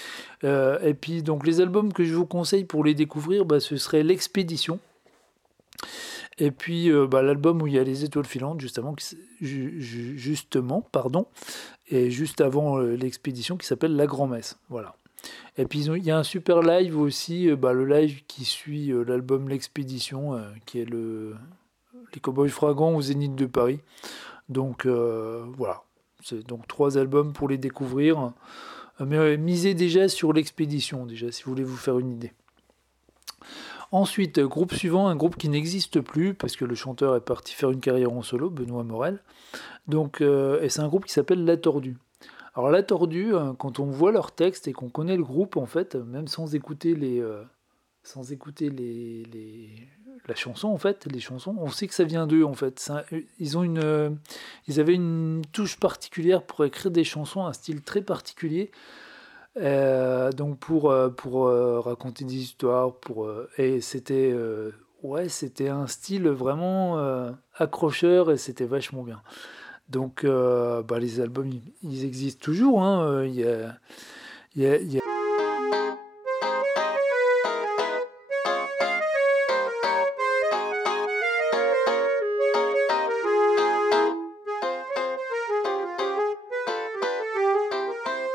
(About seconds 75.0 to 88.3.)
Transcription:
75.06 75.41 F4 medium
75.06 75.89 G#4 medium
75.38 75.57 G#3 medium
75.38 75.57 C4 medium
75.38 75.57 D#4 soft
75.38 75.60 D#4 medium
75.38 75.57 G4 medium
75.58 75.92 C4 medium
75.72 75.91 G#3 medium
75.72 75.91 C4 medium
75.72 75.91 D#4 medium
75.72 75.92 G4 medium
76.26 76.42 C5 medium
76.42 76.60 G#3 medium
76.42 76.60 C4 medium
76.42 76.61 D#4 medium
76.42 76.61 G4 medium
76.42 76.61 G#4 medium
76.42 76.62 C5 medium
76.62 76.78 C#5 loud
76.76 76.95 G#3 medium
76.76 76.95 C4 medium
76.76 76.95 D#4 medium
76.76 76.95 G4 medium
76.76 76.95 G#4 medium
76.76 76.96 D#5 medium
76.96 77.12 C#5 medium
77.11 77.46 B4 loud
77.44 77.63 G#3 medium
77.44 77.63 B3 medium
77.44 77.63 D#4 medium
77.44 77.63 E4 medium
77.44 77.63 G#4 medium
77.44 77.64 A#4 medium
77.63 77.79 G#4 medium
77.78 77.96 G#3 medium
77.78 77.97 B3 medium
77.78 77.97 D#4 medium
77.78 77.97 E4 medium
77.78 77.97 G#4 medium
77.78 78.02 B4 medium
78.31 78.46 C#5 loud
78.45 78.64 G#3 medium
78.45 78.64 C4 medium
78.45 78.64 C#4 medium
78.45 78.64 F4 medium
78.45 78.64 G#4 medium
78.45 78.82 C#5 medium
78.80 78.99 G#3 medium
78.80 78.99 C4 medium
78.80 78.99 C#4 medium
78.80 78.99 F4 medium
78.80 78.99 G#4 medium
78.80 78.99 F5 loud
79.00 79.16 D#5 loud
79.14 79.50 C#5 loud
79.48 79.67 G3 medium
79.48 79.67 A#3 medium
79.48 79.67 D#4 medium
79.48 79.67 G4 medium
79.48 79.67 A#4 medium
79.48 79.67 C5 medium
79.66 79.83 A#4 medium
79.83 80.02 G3 medium
79.83 80.02 A#3 medium
79.83 80.02 D#4 medium
79.83 80.02 G4 medium
79.83 80.02 A#4 medium
79.83 80.08 C#5 loud
80.18 81.23 G#4 loud
80.18 80.42 C5 loud
80.42 80.53 D#5 loud
80.51 80.70 G#3 medium
80.51 80.70 C4 medium
80.51 80.71 D#4 medium
80.51 80.71 F#4 medium
80.51 80.71 G#4 medium
80.51 80.72 G#5 medium
80.71 80.88 F#5 medium
80.85 81.04 G#3 medium
80.85 81.04 C4 medium
80.85 81.04 D#4 medium
80.85 81.04 F#4 medium
80.85 81.04 G#4 medium
80.85 81.05 G#5 medium
81.07 81.22 F#5 loud
81.22 82.23 A#4 loud
81.22 81.40 F5 loud
81.39 81.54 D#5 loud
81.52 81.71 A#3 medium
81.52 81.71 C#4 medium
81.52 81.71 F4 medium
81.52 81.71 G#4 medium
81.52 81.72 A#4 medium
81.52 81.73 C#5 medium
81.72 81.88 C5 loud
81.86 82.05 A#3 medium
81.86 82.05 C#4 medium
81.86 82.05 F4 medium
81.86 82.05 G#4 medium
81.86 82.05 A#4 medium
81.86 82.19 C#5 medium
82.21 82.89 G#4 loud
82.39 82.53 C#5 loud
82.54 82.73 A#3 medium
82.54 82.73 C#4 medium
82.54 82.73 D#4 medium
82.54 82.73 G#4 medium
82.54 82.73 A#4 medium
82.54 82.72 C#5 medium
82.74 82.90 C#5 loud
82.89 83.07 A#3 medium
82.89 83.08 C4 medium
82.89 83.08 D#4 medium
82.89 83.08 G4 medium
82.89 83.21 G4 medium
82.89 83.08 A#4 medium
82.89 83.06 D#5 medium
83.08 83.24 A#4 medium
83.24 83.89 F4 loud
83.24 84.07 G#4 loud
83.57 83.76 G#3 medium
83.57 83.76 C4 medium
83.57 83.76 D#4 medium
83.57 83.76 G4 medium
83.57 83.76 G#4 medium
83.92 84.11 A#3 medium
83.92 84.11 C4 medium
83.92 84.11 E4 medium
83.92 84.26 E4 medium
83.92 84.11 G4 medium
83.92 84.11 A#4 loud
84.47 84.63 G#4 medium
84.62 84.81 C4 medium
84.62 84.81 F4 medium
84.62 84.81 G#4 medium
84.62 84.81 C5 medium
84.62 84.90 C5 medium
84.89 84.97 C#5 medium
84.96 85.15 C4 medium
84.96 85.15 F4 soft
84.96 85.15 G#4 medium
84.96 85.15 C5 medium
84.96 85.14 C5 medium
85.16 85.32 C5 medium
85.31 85.50 A#4 loud
85.49 85.66 G#4 medium
85.64 85.83 C#4 soft
85.64 85.83 F4 medium
85.64 85.84 G4 medium
85.64 85.83 G#4 medium
85.64 85.83 C5 medium
85.82 85.98 F4 medium
85.98 86.17 C#4 medium
85.98 86.17 F4 medium
85.98 86.18 G4 medium
85.98 86.17 G#4 medium
85.98 86.18 C5 medium
86.17 86.32 G#4 medium
86.51 86.69 B4 medium
86.67 86.86 D4 medium
86.67 86.86 F4 medium
86.67 86.86 G4 medium
86.67 86.95 A4 medium
86.67 86.86 B4 medium
86.94 87.03 G4 medium
87.02 87.21 D4 medium
87.02 87.21 F4 medium
87.02 87.21 G4 medium
87.02 87.19 B4 medium
87.02 87.21 B4 medium
87.19 87.37 A4 medium
87.35 87.55 G4 loud
87.54 87.72 G#4 medium
87.71 87.90 C4 medium
87.71 87.90 E4 soft
87.71 87.90 G4 medium
87.71 87.90 C5 medium
87.88 88.06 A#4 medium
88.04 88.25 C4 medium
88.04 88.25 E4 medium
88.04 88.25 G4 soft
88.04 88.35 C5 medium
88.04 88.25 C5 medium

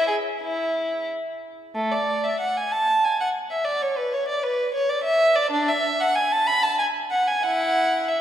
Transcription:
0.07 0.15 G#4 medium
0.41 1.07 E4 medium
1.75 1.91 A3 medium
1.92 2.24 D5 medium
2.24 2.40 E5 medium
2.40 2.55 F#5 medium
2.57 2.72 G#5 medium
2.72 3.03 A5 medium
3.04 3.20 G#5 medium
3.20 3.28 F#5 medium
3.51 3.66 E5 medium
3.65 3.81 D5 medium
3.82 3.97 C#5 medium
3.97 4.12 B4 medium
4.13 4.28 C#5 medium
4.28 4.43 D5 medium
4.43 4.74 B4 medium
4.74 4.89 C#5 medium
4.89 5.04 D5 medium
5.03 5.35 E5 medium
5.35 5.52 D5 medium
5.51 5.68 D4 medium
5.68 6.00 E5 medium
6.00 6.16 F#5 medium
6.15 6.32 G#5 medium
6.32 6.48 A5 medium
6.47 6.63 B5 medium
6.63 6.80 A5 medium
6.79 6.87 G#5 medium
7.11 7.27 F#5 medium
7.27 7.44 G#5 medium
7.43 8.05 E4 medium
7.43 8.09 F#5 medium
8.08 8.21 E5 medium

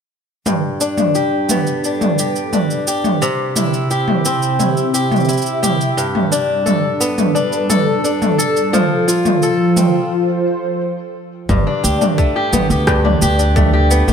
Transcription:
0.46 3.22 G2 medium
0.46 3.22 G3 medium
0.46 mid tom medium
0.46 shaker soft
0.81 1.84 D4 medium
0.81 shaker medium
0.98 4.32 B4 medium
0.98 mid tom medium
0.98 shaker soft
1.15 4.32 D4 medium
1.15 2.19 G4 medium
1.15 shaker soft
1.41 4.32 A4 medium
1.49 3.29 B3 soft
1.49 mid tom medium
1.49 shaker medium
1.67 shaker soft
1.84 2.52 D4 soft
1.84 shaker soft
2.01 mid tom medium
2.01 shaker soft
2.19 2.87 G4 medium
2.19 shaker medium
2.36 shaker soft
2.53 3.29 D4 medium
2.53 mid tom medium
2.53 shaker soft
2.70 shaker soft
2.87 3.90 G4 medium
2.87 shaker medium
3.04 mid tom medium
3.04 shaker soft
3.22 5.98 C3 medium
3.22 shaker soft
3.56 4.58 E4 medium
3.56 mid tom medium
3.56 shaker medium
3.74 shaker soft
3.91 5.98 C4 medium
3.91 4.94 G4 medium
3.91 shaker soft
4.08 mid tom medium
4.12 7.08 G4 medium
4.25 6.05 C4 medium
4.25 shaker medium
4.42 7.07 E5 medium
4.42 shaker soft
4.59 5.27 E4 medium
4.59 mid tom medium
4.59 shaker soft
4.77 shaker soft
4.94 5.62 G4 medium
4.94 shaker medium
5.12 mid tom medium
5.12 shaker soft
5.16 shaker soft
5.20 shaker soft
5.25 6.04 E4 medium
5.25 shaker soft
5.29 shaker soft
5.33 shaker soft
5.37 shaker soft
5.42 shaker soft
5.46 shaker soft
5.63 6.65 G4 medium
5.63 mid tom medium
5.63 shaker medium
5.81 shaker soft
5.96 8.73 G2 medium
5.96 8.73 G3 medium
5.96 shaker soft
6.15 mid tom medium
6.26 9.84 D4 medium
6.32 7.34 D4 medium
6.32 shaker medium
6.66 7.69 A4 medium
6.66 mid tom medium
6.66 shaker soft
6.75 11.49 A4 medium
6.90 8.74 B4 medium
7.00 8.80 B3 medium
7.00 shaker medium
7.18 mid tom medium
7.18 shaker soft
7.35 8.03 D4 medium
7.35 shaker soft
7.53 shaker soft
7.70 8.38 A4 medium
7.70 mid tom medium
7.70 shaker medium
8.04 8.80 D4 medium
8.04 shaker soft
8.22 mid tom medium
8.22 shaker soft
8.38 9.42 A4 medium
8.38 shaker medium
8.57 shaker soft
8.73 11.49 F3 loud
8.73 10.11 F3 medium
8.73 mid tom medium
8.73 shaker soft
9.08 10.11 F4 medium
9.08 shaker medium
9.25 mid tom medium
9.25 shaker soft
9.42 10.62 A4 medium
9.42 shaker soft
9.52 11.50 F4 medium
9.77 10.11 C4 medium
9.77 mid tom medium
9.77 shaker medium
9.98 11.49 C5 medium
11.49 11.62 G1 medium
11.49 12.86 G2 medium
11.49 kick medium
11.49 mid tom medium
11.49 shaker soft
11.67 12.00 D4 medium
11.83 11.97 D2 medium
11.83 12.35 G4 medium
11.83 shaker medium
12.01 13.03 D4 medium
12.01 mid tom medium
12.01 shaker soft
12.18 13.55 A3 medium
12.18 kick loud
12.18 shaker soft
12.36 12.70 G4 medium
12.53 12.66 G1 medium
12.53 13.89 B3 medium
12.53 mid tom medium
12.53 shaker medium
12.70 13.14 D2 medium
12.70 13.22 G4 medium
12.70 shaker soft
12.87 14.12 G2 medium
12.87 kick medium
12.87 cross-stick medium
12.87 shaker soft
13.05 13.38 D4 medium
13.05 mid tom medium
13.22 14.01 D2 medium
13.22 13.73 G4 medium
13.22 shaker medium
13.39 14.12 D4 medium
13.39 shaker soft
13.56 14.12 A3 medium
13.56 kick medium
13.56 mid tom medium
13.56 shaker soft
13.73 14.08 G4 medium
13.91 14.12 B3 medium
13.91 shaker medium
14.08 14.12 G1 medium
14.08 14.12 G4 medium
14.08 mid tom medium
14.08 shaker soft

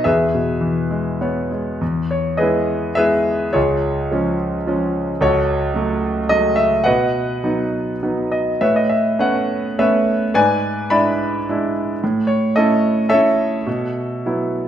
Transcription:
0.04 1.78 E2 medium
0.04 1.17 G#4 medium
0.04 1.17 B4 medium
0.04 1.16 E5 medium
0.35 1.49 B2 soft
0.61 1.78 E3 soft
0.91 1.50 G#3 soft
1.21 1.80 B3 soft
1.21 1.78 C#5 soft
1.51 1.81 G#3 soft
1.81 3.52 E2 medium
2.11 2.42 C#5 medium
2.37 2.88 G#3 soft
2.37 2.88 B3 soft
2.37 2.96 G#4 soft
2.37 2.96 B4 soft
2.37 2.99 D#5 medium
2.42 2.88 E4 soft
2.95 3.44 G#3 soft
2.95 3.44 B3 soft
2.95 3.45 E4 soft
2.95 3.51 G#4 medium
2.95 3.51 B4 medium
2.95 3.56 E5 medium
3.53 5.17 C#2 medium
3.53 4.35 F4 soft
3.53 4.35 G#4 medium
3.53 4.07 C#5 medium
4.11 4.56 F3 soft
4.11 4.56 G#3 soft
4.11 4.57 C#4 soft
4.67 5.11 F3 soft
4.67 5.11 G#3 soft
4.67 5.11 C#4 soft
5.21 6.83 C#2 medium
5.21 6.27 F#4 medium
5.21 6.27 A4 medium
5.21 6.35 C#5 medium
5.74 6.19 F#3 soft
5.74 6.20 A3 soft
6.29 6.75 F#3 soft
6.29 6.75 G#3 soft
6.29 6.75 A3 soft
6.29 6.59 D#5 medium
6.56 6.87 E5 medium
6.84 8.57 B2 medium
6.84 7.98 B4 medium
6.84 7.98 D#5 medium
6.84 7.97 F#5 medium
7.44 7.90 F#3 soft
7.44 7.91 B3 soft
7.44 7.91 D#4 soft
8.03 8.50 F#3 soft
8.03 8.50 B3 soft
8.03 8.50 D#4 soft
8.32 8.59 D#5 medium
8.61 10.30 A2 medium
8.61 9.18 B4 soft
8.61 9.18 C#5 medium
8.61 8.75 E5 medium
8.76 8.91 D#5 medium
8.89 9.17 E5 medium
9.19 9.66 A3 soft
9.19 9.66 B3 soft
9.19 9.67 C#4 soft
9.19 9.78 B4 medium
9.19 9.77 C#5 soft
9.19 9.80 F#5 medium
9.79 10.23 A3 soft
9.79 10.24 B3 soft
9.79 10.24 C#4 soft
9.79 10.31 B4 medium
9.79 10.31 C#5 medium
9.79 10.36 E5 medium
10.34 11.99 G#2 medium
10.34 11.15 B4 medium
10.34 10.89 D5 medium
10.34 10.93 G#5 medium
10.90 11.36 G#3 soft
10.90 11.36 D4 soft
10.90 11.37 E4 medium
10.90 11.71 D5 medium
10.90 11.71 E5 medium
10.90 11.43 B5 medium
11.49 11.92 G#3 soft
11.49 11.92 D4 soft
11.49 11.93 E4 medium
12.04 13.64 A2 medium
12.27 12.56 C#5 medium
12.56 13.01 A3 soft
12.56 13.01 C#4 soft
12.56 13.02 E4 medium
12.56 13.07 A4 medium
12.56 13.13 D#5 medium
13.09 14.67 A4 medium
13.09 14.67 C#5 medium
13.09 14.67 E5 medium
13.13 13.57 A3 soft
13.13 13.57 C#4 soft
13.13 13.58 E4 soft
13.67 14.67 B2 medium
14.26 14.67 F#3 soft
14.26 14.67 B3 soft
14.26 14.67 E4 soft

